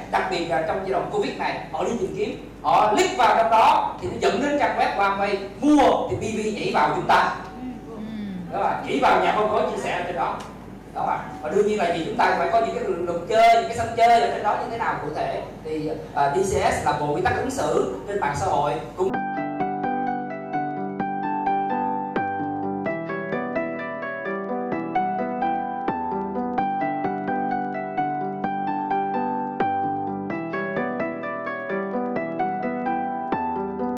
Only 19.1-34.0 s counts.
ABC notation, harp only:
X:1
M:4/4
L:1/8
Q:1/4=129
K:Em
V:1 name="Harp"
g e f g f e f z | g a g a2 g3 | e ^c d e d c d z | e f e g2 a3 |
g e f g f e f z | g a g a2 g3 | e ^c d e d c d z | e f e g2 a3 |]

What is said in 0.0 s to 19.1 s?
Đặc biệt là trong giai đoạn Covid này họ đi tìm kiếm họ click vào trong đó thì nó dẫn đến trang web Huawei mua thì BV nhảy vào chúng ta. Đó là chỉ vào nhà phân phối chia sẻ trên đó đó mà và đương nhiên là gì chúng ta phải có những cái luật chơi những cái sân chơi ở trên đó như thế nào cụ thể. Thì à, uh, DCS là bộ quy tắc ứng xử trên mạng xã hội cũng